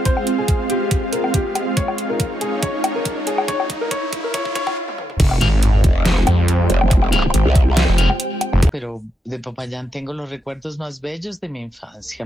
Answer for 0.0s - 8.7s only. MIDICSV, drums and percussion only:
0, 0, Header, 1, 2, 480
1, 0, Start_track
1, 0, Key_signature, -4, "minor"
1, 0, Tempo, 428571
1, 60, Time_signature, 4, 2, 24, 8
1, 9736, End_track
2, 0, Start_track
2, 0, Title_t, "Drums"
2, 60, Note_on_c, 9, 42, 82
2, 61, Note_on_c, 9, 36, 100
2, 172, Note_off_c, 9, 42, 0
2, 173, Note_off_c, 9, 36, 0
2, 188, Note_on_c, 9, 77, 50
2, 300, Note_off_c, 9, 77, 0
2, 300, Note_on_c, 9, 42, 54
2, 412, Note_off_c, 9, 42, 0
2, 540, Note_on_c, 9, 42, 82
2, 541, Note_on_c, 9, 36, 97
2, 652, Note_off_c, 9, 42, 0
2, 653, Note_off_c, 9, 36, 0
2, 780, Note_on_c, 9, 42, 53
2, 892, Note_off_c, 9, 42, 0
2, 1021, Note_on_c, 9, 36, 95
2, 1021, Note_on_c, 9, 42, 83
2, 1133, Note_off_c, 9, 36, 0
2, 1133, Note_off_c, 9, 42, 0
2, 1261, Note_on_c, 9, 42, 56
2, 1373, Note_off_c, 9, 42, 0
2, 1389, Note_on_c, 9, 77, 50
2, 1501, Note_off_c, 9, 77, 0
2, 1501, Note_on_c, 9, 36, 93
2, 1501, Note_on_c, 9, 42, 85
2, 1613, Note_off_c, 9, 36, 0
2, 1613, Note_off_c, 9, 42, 0
2, 1741, Note_on_c, 9, 42, 56
2, 1741, Note_on_c, 9, 77, 51
2, 1853, Note_off_c, 9, 42, 0
2, 1853, Note_off_c, 9, 77, 0
2, 1980, Note_on_c, 9, 36, 106
2, 1981, Note_on_c, 9, 42, 81
2, 2092, Note_off_c, 9, 36, 0
2, 2093, Note_off_c, 9, 42, 0
2, 2109, Note_on_c, 9, 77, 52
2, 2221, Note_off_c, 9, 77, 0
2, 2221, Note_on_c, 9, 42, 53
2, 2333, Note_off_c, 9, 42, 0
2, 2461, Note_on_c, 9, 36, 104
2, 2461, Note_on_c, 9, 42, 84
2, 2573, Note_off_c, 9, 36, 0
2, 2573, Note_off_c, 9, 42, 0
2, 2701, Note_on_c, 9, 42, 55
2, 2813, Note_off_c, 9, 42, 0
2, 2940, Note_on_c, 9, 42, 81
2, 2941, Note_on_c, 9, 36, 108
2, 3052, Note_off_c, 9, 42, 0
2, 3053, Note_off_c, 9, 36, 0
2, 3180, Note_on_c, 9, 42, 57
2, 3180, Note_on_c, 9, 77, 75
2, 3292, Note_off_c, 9, 42, 0
2, 3292, Note_off_c, 9, 77, 0
2, 3420, Note_on_c, 9, 42, 82
2, 3421, Note_on_c, 9, 36, 103
2, 3532, Note_off_c, 9, 42, 0
2, 3533, Note_off_c, 9, 36, 0
2, 3660, Note_on_c, 9, 42, 56
2, 3772, Note_off_c, 9, 42, 0
2, 3789, Note_on_c, 9, 77, 76
2, 3901, Note_off_c, 9, 77, 0
2, 3901, Note_on_c, 9, 36, 107
2, 3901, Note_on_c, 9, 42, 80
2, 4013, Note_off_c, 9, 36, 0
2, 4013, Note_off_c, 9, 42, 0
2, 4029, Note_on_c, 9, 77, 50
2, 4141, Note_off_c, 9, 77, 0
2, 4141, Note_on_c, 9, 36, 108
2, 4141, Note_on_c, 9, 42, 54
2, 4253, Note_off_c, 9, 36, 0
2, 4253, Note_off_c, 9, 42, 0
2, 4381, Note_on_c, 9, 36, 101
2, 4381, Note_on_c, 9, 42, 82
2, 4493, Note_off_c, 9, 36, 0
2, 4493, Note_off_c, 9, 42, 0
2, 4620, Note_on_c, 9, 42, 54
2, 4621, Note_on_c, 9, 36, 106
2, 4732, Note_off_c, 9, 42, 0
2, 4733, Note_off_c, 9, 36, 0
2, 4861, Note_on_c, 9, 36, 105
2, 4861, Note_on_c, 9, 42, 77
2, 4973, Note_off_c, 9, 36, 0
2, 4973, Note_off_c, 9, 42, 0
2, 4989, Note_on_c, 9, 36, 91
2, 5101, Note_off_c, 9, 36, 0
2, 5101, Note_on_c, 9, 36, 104
2, 5101, Note_on_c, 9, 42, 53
2, 5213, Note_off_c, 9, 36, 0
2, 5213, Note_off_c, 9, 42, 0
2, 5229, Note_on_c, 9, 36, 92
2, 5229, Note_on_c, 9, 77, 54
2, 5341, Note_off_c, 9, 36, 0
2, 5341, Note_off_c, 9, 77, 0
2, 5469, Note_on_c, 9, 48, 56
2, 5581, Note_off_c, 9, 48, 0
2, 5581, Note_on_c, 9, 47, 82
2, 5693, Note_off_c, 9, 47, 0
2, 5709, Note_on_c, 9, 45, 78
2, 5821, Note_off_c, 9, 45, 0
2, 5821, Note_on_c, 9, 36, 124
2, 5821, Note_on_c, 9, 42, 84
2, 5821, Note_on_c, 9, 49, 103
2, 5933, Note_off_c, 9, 36, 0
2, 5933, Note_off_c, 9, 42, 0
2, 5933, Note_off_c, 9, 49, 0
2, 5949, Note_on_c, 9, 77, 53
2, 6061, Note_off_c, 9, 77, 0
2, 6061, Note_on_c, 9, 42, 54
2, 6173, Note_off_c, 9, 42, 0
2, 6301, Note_on_c, 9, 42, 87
2, 6413, Note_off_c, 9, 42, 0
2, 6541, Note_on_c, 9, 36, 112
2, 6541, Note_on_c, 9, 42, 55
2, 6653, Note_off_c, 9, 36, 0
2, 6653, Note_off_c, 9, 42, 0
2, 6781, Note_on_c, 9, 38, 120
2, 6781, Note_on_c, 9, 42, 83
2, 6893, Note_off_c, 9, 38, 0
2, 6893, Note_off_c, 9, 42, 0
2, 7021, Note_on_c, 9, 42, 60
2, 7021, Note_on_c, 9, 77, 83
2, 7133, Note_off_c, 9, 42, 0
2, 7133, Note_off_c, 9, 77, 0
2, 7261, Note_on_c, 9, 42, 85
2, 7373, Note_off_c, 9, 42, 0
2, 7501, Note_on_c, 9, 42, 55
2, 7613, Note_off_c, 9, 42, 0
2, 7629, Note_on_c, 9, 77, 80
2, 7741, Note_off_c, 9, 77, 0
2, 7741, Note_on_c, 9, 36, 126
2, 7741, Note_on_c, 9, 42, 85
2, 7853, Note_off_c, 9, 36, 0
2, 7853, Note_off_c, 9, 42, 0
2, 7869, Note_on_c, 9, 77, 54
2, 7981, Note_off_c, 9, 77, 0
2, 7981, Note_on_c, 9, 42, 56
2, 8093, Note_off_c, 9, 42, 0
2, 8221, Note_on_c, 9, 42, 89
2, 8333, Note_off_c, 9, 42, 0
2, 8460, Note_on_c, 9, 36, 114
2, 8461, Note_on_c, 9, 42, 56
2, 8572, Note_off_c, 9, 36, 0
2, 8573, Note_off_c, 9, 42, 0
2, 8701, Note_on_c, 9, 38, 120
2, 8701, Note_on_c, 9, 42, 81
2, 8813, Note_off_c, 9, 38, 0
2, 8813, Note_off_c, 9, 42, 0
2, 8940, Note_on_c, 9, 42, 56
2, 9052, Note_off_c, 9, 42, 0
2, 9068, Note_on_c, 9, 77, 55
2, 9180, Note_off_c, 9, 77, 0
2, 9181, Note_on_c, 9, 42, 89
2, 9293, Note_off_c, 9, 42, 0
2, 9421, Note_on_c, 9, 42, 57
2, 9421, Note_on_c, 9, 77, 52
2, 9533, Note_off_c, 9, 42, 0
2, 9533, Note_off_c, 9, 77, 0
2, 9660, Note_on_c, 9, 36, 127
2, 9660, Note_on_c, 9, 42, 83
2, 9736, Note_off_c, 9, 36, 0
2, 9736, Note_off_c, 9, 42, 0
2, 9736, End_track
0, 0, End_of_file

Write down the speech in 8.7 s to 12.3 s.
Pero de Popayán tengo los recuerdos más bellos de mi infancia.